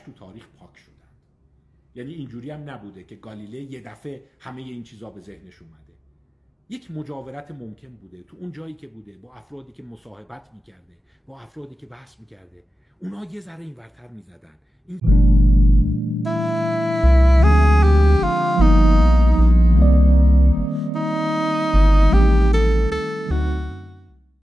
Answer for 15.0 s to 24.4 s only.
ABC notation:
X:1
M:6/8
L:1/8
Q:3/8=51
K:Cdor
V:1 name="Tenor saxophone"
z3 =E3 | _A G F ^D2 z | z3 E3 | G A A ^F2 z |]
V:2 name="Tine electric piano"
[B,,=E,G,A,D]6 | [D,F,_A,C^CD]3 [F,G,^A,=B,^D]3 | [E,G,B,Cd]6 | [E,G,A,CDE]3 [D,^F,A,CE]3 |]
V:3 name="Analog synth bass" clef=bass
G,,,2 C,, z2 C,, | D,,2 G,,, G,,, ^A,,, A,,, | C,,2 G,,, z2 G,,, | A,,,2 D,, D,, ^F,, C,, |]